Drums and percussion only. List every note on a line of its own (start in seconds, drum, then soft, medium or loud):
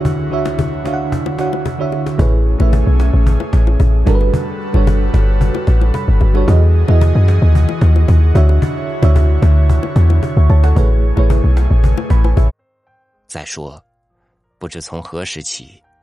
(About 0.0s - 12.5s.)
0.05 cajon bass loud
0.05 low conga medium
0.19 cajon slap soft
0.32 cajon slap soft
0.45 cajon slap loud
0.45 low bongo medium
0.59 cajon bass loud
0.59 high bongo medium
0.59 low conga medium
0.72 cajon slap soft
0.85 cajon slap medium
0.85 low bongo medium
0.99 cajon slap soft
1.12 cajon bass loud
1.12 low conga medium
1.26 cajon slap soft
1.26 low bongo medium
1.39 cajon slap medium
1.53 cajon slap soft
1.53 low bongo medium
1.66 cajon bass medium
1.66 high bongo medium
1.92 cajon slap soft
1.92 high bongo medium
2.06 cajon slap medium
2.06 high bongo medium
2.19 cajon bass loud
2.19 low conga medium
2.33 cajon slap soft
2.46 cajon slap soft
2.60 low bongo medium
2.73 cajon bass loud
2.73 high bongo medium
2.73 low conga medium
2.87 cajon slap soft
3.00 cajon slap loud
3.00 cajon slap medium
3.00 low bongo medium
3.14 cajon slap soft
3.27 cajon bass loud
3.27 low conga medium
3.40 cajon slap soft
3.40 low bongo medium
3.53 cajon slap loud
3.67 cajon slap soft
3.67 low bongo medium
3.80 cajon bass medium
3.80 high bongo medium
3.94 cajon slap soft
4.07 cajon slap loud
4.07 high bongo medium
4.21 cajon slap soft
4.21 high bongo medium
4.34 cajon bass loud
4.34 low conga medium
4.48 cajon slap soft
4.61 cajon slap soft
4.74 cajon slap soft
4.74 low bongo medium
4.87 cajon bass loud
4.87 high bongo medium
4.87 low conga medium
5.14 cajon slap medium
5.14 low bongo medium
5.28 cajon slap soft
5.41 cajon bass loud
5.41 low conga medium
5.55 low bongo medium
5.67 cajon slap medium
5.81 cajon slap soft
5.81 low bongo medium
5.94 cajon bass medium
5.94 high bongo medium
6.08 cajon slap soft
6.21 cajon slap medium
6.21 high bongo medium
6.35 cajon slap soft
6.35 high bongo medium
6.48 cajon bass loud
6.48 low conga medium
6.62 cajon slap soft
6.75 cajon slap soft
6.88 low bongo medium
7.01 cajon bass loud
7.01 high bongo medium
7.01 low conga medium
7.15 cajon slap soft
7.28 cajon slap loud
7.28 cajon slap medium
7.28 low bongo medium
7.42 cajon slap soft
7.55 cajon bass loud
7.55 low conga medium
7.69 cajon slap soft
7.69 low bongo medium
7.81 cajon slap loud
7.96 cajon slap soft
7.96 low bongo medium
8.08 cajon bass medium
8.08 high bongo medium
8.23 cajon slap soft
8.35 cajon slap loud
8.35 high bongo medium
8.49 cajon slap soft
8.49 high bongo medium
8.62 cajon bass loud
8.62 low conga medium
8.76 cajon slap soft
8.89 cajon slap soft
9.03 cajon slap loud
9.03 low bongo medium
9.16 cajon bass loud
9.16 high bongo medium
9.16 low conga medium
9.30 cajon slap soft
9.42 cajon slap medium
9.42 low bongo medium
9.56 cajon slap soft
9.69 cajon bass loud
9.69 low conga medium
9.83 cajon slap soft
9.83 low bongo medium
9.96 cajon slap loud
10.10 cajon slap soft
10.10 low bongo medium
10.23 cajon bass medium
10.23 high bongo medium
10.37 cajon slap soft
10.49 cajon slap medium
10.49 high bongo medium
10.64 cajon slap medium
10.64 high bongo medium
10.76 cajon bass loud
10.76 low conga medium
10.91 cajon slap soft
11.04 cajon slap soft
11.17 cajon slap soft
11.17 low bongo medium
11.30 cajon bass loud
11.30 high bongo medium
11.30 low conga medium
11.44 cajon slap soft
11.57 cajon slap medium
11.57 low bongo medium
11.71 cajon slap soft
11.84 cajon bass loud
11.84 low conga medium
11.98 cajon slap soft
11.98 low bongo medium
12.10 cajon slap loud
12.24 cajon slap soft
12.24 low bongo medium
12.37 cajon bass medium
12.37 high bongo medium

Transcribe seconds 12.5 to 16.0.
再说，不知从何时起。